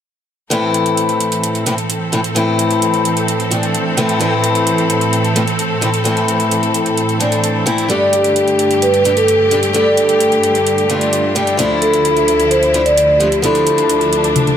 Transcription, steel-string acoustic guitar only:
0.50 A2 E3 A3 C4 E4
1.66 A2 E3 A3 C4 E4
2.12 A2 E3 A3 C4 E4
2.35 A2 E3 A3 C4 E4
3.51 A2 E3 A3 C4 D4
3.97 A2 E3 A3 C4 E4
4.19 A2 E3 A3 C4 E4
5.35 A2 E3 A3 C4 E4
5.81 A2 E3 A3 C4 E4
6.04 A2 E3 A3 C4 E4
7.20 A2 E3 A3 C4 D4
7.66 E3 A3 C4 E4
7.88 G2 G3 A3 D4 G4
9.04 G2 G3 A3 D4 G4
9.51 G2 G3 A3 D4 G4
9.73 G2 G3 A3 D4 G4
10.89 G2 G3 A3 D4 F4
11.35 G3 A3 D4 G4
11.57 F3 A3 D4 E4
12.74 F3 A3 D4 E4
13.20 F3 A3 D4 E4
13.42 F3 A3 D4 E4

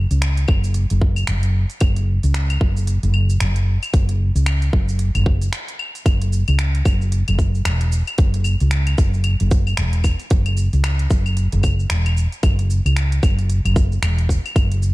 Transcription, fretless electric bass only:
0.11 C#2
0.49 F#1
0.91 F#1
1.28 F#1
1.81 F#1
2.24 C#2
2.61 F#1
3.03 F#1
3.41 F#1
3.94 F#1
4.35 C#2
4.73 F#1
5.15 F#1
6.06 F#1
6.48 C#2
6.86 F#1
7.28 F#1
7.65 E1
8.19 F#1
8.61 C#2
8.98 F#1
9.40 F#1
9.78 E1
10.31 F#1
10.73 C#2
11.11 F#1
11.53 F#1
11.90 E1
12.43 F#1
12.85 C#2
13.23 F#1
13.65 F#1
14.02 E1
14.56 F#1

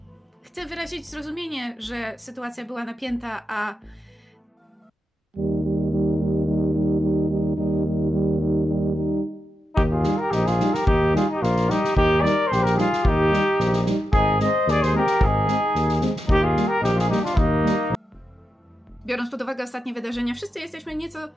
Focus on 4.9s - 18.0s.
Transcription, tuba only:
5.37 D#2
7.58 D#2
9.77 D#2
10.32 A#1
10.87 D#2
11.43 A#1
11.97 D#2
12.52 A#1
13.06 D#2
13.60 A#1
14.14 G#1
14.67 D#2
15.20 G#1
15.75 D#2
16.29 D#2
16.82 A#1
17.37 D#2
17.90 A#1

